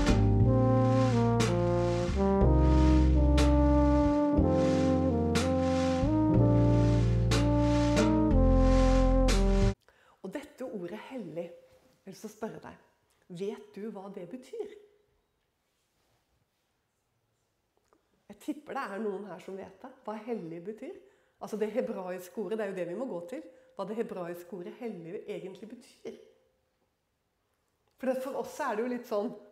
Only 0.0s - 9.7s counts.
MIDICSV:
0, 0, Header, 1, 6, 480
1, 0, Start_track
1, 0, Key_signature, -2, "major"
1, 0, Tempo, 996678
1, 1154, Time_signature, 4, 2, 24, 8
1, 1632, Tempo, 983607
1, 4731, End_track
2, 0, Start_track
2, 0, Title_t, "Grand piano"
2, 0, Program_c, 0, 0
2, 0, Control_c, 0, 64, 127
2, 0, Note_on_c, 0, 53, 44
2, 0, Note_on_c, 0, 55, 40
2, 0, Note_on_c, 0, 60, 41
2, 0, Note_on_c, 0, 65, 34
2, 0, Note_on_c, 0, 70, 43
2, 38, Note_off_c, 0, 55, 0
2, 38, Note_on_c, 0, 55, 37
2, 38, Note_on_c, 0, 58, 33
2, 46, Note_on_c, 0, 62, 35
2, 50, Note_on_c, 0, 67, 42
2, 1154, Note_off_c, 0, 53, 0
2, 1154, Note_off_c, 0, 55, 0
2, 1154, Note_off_c, 0, 60, 0
2, 1155, Note_off_c, 0, 65, 0
2, 1156, Note_off_c, 0, 58, 0
2, 1158, Note_off_c, 0, 70, 0
2, 1158, Note_on_c, 0, 51, 40
2, 1160, Note_off_c, 0, 62, 0
2, 1161, Control_c, 0, 64, 0
2, 1161, Note_on_c, 0, 55, 40
2, 1161, Note_on_c, 0, 60, 40
2, 1162, Note_off_c, 0, 67, 0
2, 1162, Note_on_c, 0, 65, 38
2, 1167, Note_on_c, 0, 70, 46
2, 1247, Control_c, 0, 64, 127
2, 2081, Note_off_c, 0, 51, 0
2, 2088, Note_on_c, 0, 51, 45
2, 2093, Note_off_c, 0, 55, 0
2, 2100, Note_on_c, 0, 55, 39
2, 2106, Note_off_c, 0, 60, 0
2, 2114, Note_on_c, 0, 60, 39
2, 2116, Note_off_c, 0, 65, 0
2, 2118, Note_off_c, 0, 70, 0
2, 2118, Control_c, 0, 64, 0
2, 2128, Note_on_c, 0, 65, 38
2, 2142, Note_on_c, 0, 69, 46
2, 2209, Control_c, 0, 64, 127
2, 3048, Note_on_c, 0, 53, 47
2, 3055, Note_off_c, 0, 55, 0
2, 3059, Note_off_c, 0, 51, 0
2, 3063, Note_on_c, 0, 55, 39
2, 3069, Note_off_c, 0, 60, 0
2, 3077, Control_c, 0, 64, 0
2, 3077, Note_on_c, 0, 60, 38
2, 3079, Note_off_c, 0, 65, 0
2, 3086, Note_off_c, 0, 69, 0
2, 3090, Note_on_c, 0, 65, 39
2, 3104, Note_on_c, 0, 69, 44
2, 3161, Control_c, 0, 64, 127
2, 3868, Note_on_c, 0, 57, 43
2, 3874, Note_on_c, 0, 74, 36
2, 3875, Note_off_c, 0, 69, 0
2, 3883, Note_on_c, 0, 69, 44
2, 4731, Note_off_c, 0, 53, 0
2, 4731, Note_off_c, 0, 55, 0
2, 4731, Note_off_c, 0, 57, 0
2, 4731, Note_off_c, 0, 60, 0
2, 4731, Note_off_c, 0, 65, 0
2, 4731, Note_off_c, 0, 69, 0
2, 4731, Note_off_c, 0, 74, 0
2, 4731, End_track
3, 0, Start_track
3, 0, Title_t, "Trombone"
3, 0, Program_c, 1, 57
3, 0, Note_on_c, 1, 62, 81
3, 124, Note_off_c, 1, 62, 0
3, 217, Note_on_c, 1, 60, 69
3, 542, Note_on_c, 1, 58, 64
3, 550, Note_off_c, 1, 60, 0
3, 687, Note_off_c, 1, 58, 0
3, 703, Note_on_c, 1, 53, 68
3, 993, Note_off_c, 1, 53, 0
3, 1039, Note_on_c, 1, 55, 69
3, 1184, Note_on_c, 1, 63, 75
3, 1192, Note_off_c, 1, 55, 0
3, 1491, Note_off_c, 1, 63, 0
3, 1522, Note_on_c, 1, 62, 83
3, 2133, Note_on_c, 1, 60, 68
3, 2140, Note_off_c, 1, 62, 0
3, 2471, Note_on_c, 1, 58, 64
3, 2478, Note_off_c, 1, 60, 0
3, 2622, Note_on_c, 1, 60, 78
3, 2629, Note_off_c, 1, 58, 0
3, 2947, Note_on_c, 1, 63, 68
3, 2954, Note_off_c, 1, 60, 0
3, 3087, Note_off_c, 1, 63, 0
3, 3096, Note_on_c, 1, 62, 73
3, 3387, Note_off_c, 1, 62, 0
3, 3558, Note_on_c, 1, 62, 67
3, 3883, Note_on_c, 1, 63, 70
3, 3890, Note_off_c, 1, 62, 0
3, 4046, Note_on_c, 1, 60, 75
3, 4053, Note_off_c, 1, 63, 0
3, 4523, Note_on_c, 1, 55, 68
3, 4530, Note_off_c, 1, 60, 0
3, 4731, Note_off_c, 1, 55, 0
3, 4731, End_track
4, 0, Start_track
4, 0, Title_t, "Upright bass"
4, 0, Program_c, 2, 32
4, 39, Note_on_c, 2, 32, 59
4, 184, Note_off_c, 2, 32, 0
4, 191, Note_on_c, 2, 34, 56
4, 978, Note_off_c, 2, 34, 0
4, 1003, Note_on_c, 2, 37, 51
4, 1146, Note_off_c, 2, 37, 0
4, 1160, Note_on_c, 2, 36, 67
4, 1938, Note_off_c, 2, 36, 0
4, 2112, Note_on_c, 2, 41, 65
4, 2895, Note_off_c, 2, 41, 0
4, 2915, Note_on_c, 2, 33, 47
4, 3060, Note_off_c, 2, 33, 0
4, 3071, Note_on_c, 2, 34, 65
4, 4011, Note_off_c, 2, 34, 0
4, 4032, Note_on_c, 2, 29, 67
4, 4652, Note_off_c, 2, 29, 0
4, 4672, Note_on_c, 2, 33, 59
4, 4731, Note_off_c, 2, 33, 0
4, 4731, End_track
5, 0, Start_track
5, 0, Title_t, "Muted upright bass strokes"
5, 1953, Note_on_c, 9, 29, 32
5, 2002, Note_off_c, 9, 29, 0
5, 4731, End_track
6, 0, Start_track
6, 0, Title_t, "Drums"
6, 30, Note_on_c, 9, 38, 23
6, 78, Note_off_c, 9, 38, 0
6, 190, Note_on_c, 9, 25, 28
6, 673, Note_off_c, 9, 25, 0
6, 673, Note_on_c, 9, 25, 33
6, 673, Note_on_c, 9, 38, 33
6, 673, Note_on_c, 9, 44, 41
6, 721, Note_off_c, 9, 38, 0
6, 721, Note_off_c, 9, 44, 0
6, 1153, Note_off_c, 9, 25, 0
6, 1153, Note_on_c, 9, 25, 23
6, 1626, Note_off_c, 9, 25, 0
6, 1626, Note_on_c, 9, 25, 26
6, 1626, Note_on_c, 9, 38, 35
6, 1626, Note_on_c, 9, 44, 49
6, 1674, Note_off_c, 9, 38, 0
6, 1674, Note_off_c, 9, 44, 0
6, 2103, Note_off_c, 9, 25, 0
6, 2103, Note_on_c, 9, 25, 27
6, 2590, Note_off_c, 9, 25, 0
6, 2590, Note_on_c, 9, 25, 29
6, 2590, Note_on_c, 9, 38, 33
6, 2590, Note_on_c, 9, 44, 39
6, 2638, Note_off_c, 9, 38, 0
6, 2638, Note_off_c, 9, 44, 0
6, 3071, Note_off_c, 9, 25, 0
6, 3071, Note_on_c, 9, 25, 26
6, 3546, Note_off_c, 9, 25, 0
6, 3546, Note_on_c, 9, 25, 28
6, 3546, Note_on_c, 9, 38, 37
6, 3546, Note_on_c, 9, 44, 36
6, 3595, Note_off_c, 9, 38, 0
6, 3595, Note_off_c, 9, 44, 0
6, 3864, Note_on_c, 9, 38, 26
6, 3913, Note_off_c, 9, 38, 0
6, 4024, Note_off_c, 9, 25, 0
6, 4024, Note_on_c, 9, 25, 35
6, 4508, Note_off_c, 9, 25, 0
6, 4508, Note_on_c, 9, 25, 27
6, 4508, Note_on_c, 9, 38, 33
6, 4508, Note_on_c, 9, 44, 43
6, 4557, Note_off_c, 9, 38, 0
6, 4557, Note_off_c, 9, 44, 0
6, 4731, Note_off_c, 9, 25, 0
6, 4731, End_track
0, 0, End_of_file